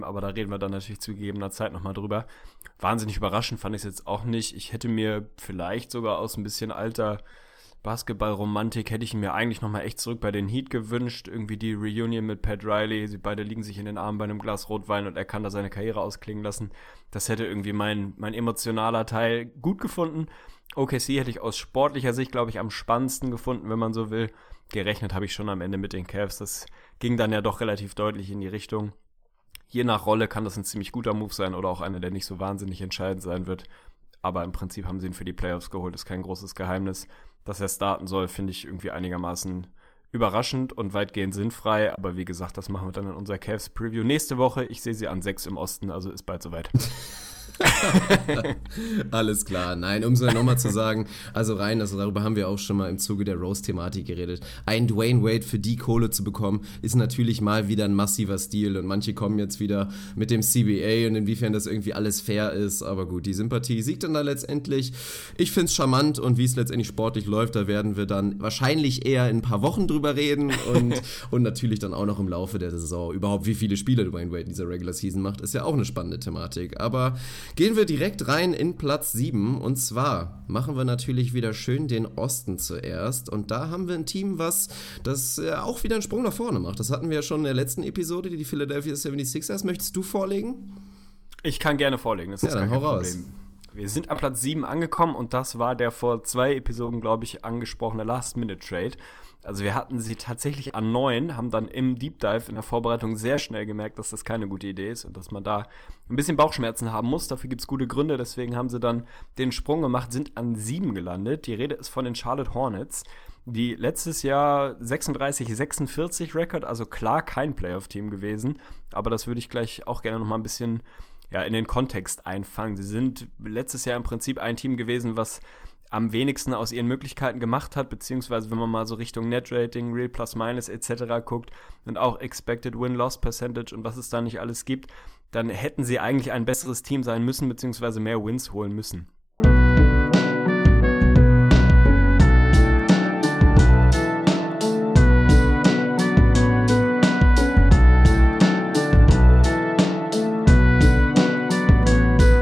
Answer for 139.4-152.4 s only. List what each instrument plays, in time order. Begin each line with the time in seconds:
139.44 upright bass B1, upright piano B2, muted trumpet B4, kick
139.77 upright piano D3, kick
140.11 upright piano B2, muted trumpet B4, snare
140.45 upright piano F#3, muted trumpet D5
140.65 upright bass A1, kick
140.82 upright piano B2, muted trumpet C#5
141.01 upright bass B1
141.16 upright bass B2, upright piano B3, muted trumpet B4, kick
141.51 upright bass B1, snare
141.70 kick
141.85 upright bass F#1, upright piano C#4
142.20 upright bass B1, upright piano B1, analog synth pad D4 A4 G5 A5, muted trumpet A4, kick, closed hi-hat
142.53 upright piano A2, kick, closed hi-hat, tambourine
142.88 upright piano B1, muted trumpet A4, snare, closed hi-hat
143.23 upright piano D3, muted trumpet D5, closed hi-hat, tambourine
143.41 upright bass A1, kick
143.56 upright bass B1, upright piano B1, analog synth pad D3 E5, muted trumpet B4, kick, closed hi-hat
143.92 upright piano E3, muted trumpet A4, closed hi-hat, tambourine
144.27 snare, closed hi-hat
144.61 upright piano A3, closed hi-hat, tambourine
144.96 upright bass B1, upright piano B2, analog synth pad B4 F#5 B5, muted trumpet B4, kick, closed hi-hat
145.29 upright piano D3, kick, closed hi-hat, tambourine
145.63 upright piano B2, muted trumpet B4, snare, closed hi-hat
145.97 upright piano F#3, muted trumpet D5, closed hi-hat, tambourine
146.17 upright bass A1, kick
146.34 upright piano B2, muted trumpet C#5, closed hi-hat
146.68 upright piano B3, muted trumpet B4, closed hi-hat, tambourine
147.03 snare, closed hi-hat
147.21 kick
147.37 upright piano C#4, closed hi-hat, tambourine
147.57 upright bass F#1
147.71 upright bass B1, upright piano B1, muted trumpet A4, analog synth pad A4 G5 A5, kick, closed hi-hat
148.05 upright piano A2, kick, closed hi-hat, tambourine
148.40 upright piano B1, muted trumpet A4, snare, closed hi-hat
148.75 upright piano D3, muted trumpet D5, closed hi-hat, tambourine
148.93 upright bass A1, kick
149.08 upright bass B1, upright piano B1, analog synth pad A4 E5, muted trumpet B4, kick, closed hi-hat
149.43 upright piano E3, muted trumpet A4, closed hi-hat, tambourine
149.79 snare, closed hi-hat
150.12 upright piano A3, closed hi-hat, tambourine
150.46 upright bass B1, upright piano B2, analog synth pad B4 F#5 B5, muted trumpet B4, kick, closed hi-hat
150.81 upright piano D3, kick, closed hi-hat, tambourine
151.15 upright piano B2, muted trumpet B4, snare, closed hi-hat
151.49 upright piano F#3, muted trumpet D5, closed hi-hat, tambourine
151.69 upright bass A1, kick
151.86 upright piano B2, muted trumpet C#5, closed hi-hat
152.19 upright piano B3, muted trumpet B4, kick, closed hi-hat, tambourine